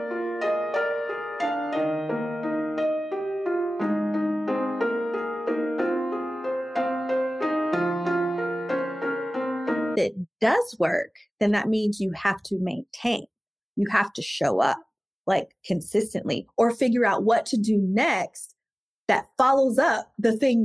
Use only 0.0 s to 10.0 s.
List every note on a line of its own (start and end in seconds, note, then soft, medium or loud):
0.00 1.09 A#3 medium
0.00 0.44 D5 medium
0.11 1.42 F4 medium
0.41 1.08 G#4 medium
0.41 0.76 D#5 loud
0.74 1.75 A#4 medium
0.74 1.43 D5 loud
1.09 1.75 G#4 medium
1.40 1.75 D4 medium
1.40 1.75 F5 loud
1.72 2.77 D#3 medium
1.72 2.76 D#5 medium
2.09 2.77 A#3 medium
2.43 2.77 D#4 medium
2.78 3.80 D#5 medium
3.11 3.80 G4 medium
3.46 3.80 F4 medium
3.79 5.14 G#3 medium
3.79 4.12 D#4 medium
4.14 5.46 D#4 medium
4.48 4.82 C4 medium
4.48 5.12 G#4 medium
4.81 5.46 A#3 medium
4.81 5.80 A#4 medium
5.14 5.80 G#4 medium
5.47 5.81 A#3 medium
5.47 5.80 D#4 medium
5.78 6.72 C4 medium
5.78 7.09 F4 medium
6.12 7.39 G#4 medium
6.44 7.08 C5 medium
6.75 7.43 C4 medium
6.75 7.73 F5 medium
7.09 7.73 C5 medium
7.40 7.75 D#4 loud
7.40 7.73 G#4 medium
7.72 9.02 F3 medium
7.72 8.05 F4 loud
8.05 8.68 C#4 medium
8.05 8.72 F4 loud
8.38 9.00 A#4 medium
8.69 9.01 C#4 medium
8.69 9.67 C5 medium
9.02 9.36 C#4 medium
9.02 9.67 A#4 medium
9.34 9.65 C4 medium
9.67 9.96 A#3 medium
9.67 9.96 D#4 medium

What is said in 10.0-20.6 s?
it does work, then that means you have to maintain, you have to show up like consistently or figure out what to do next that follows up the thing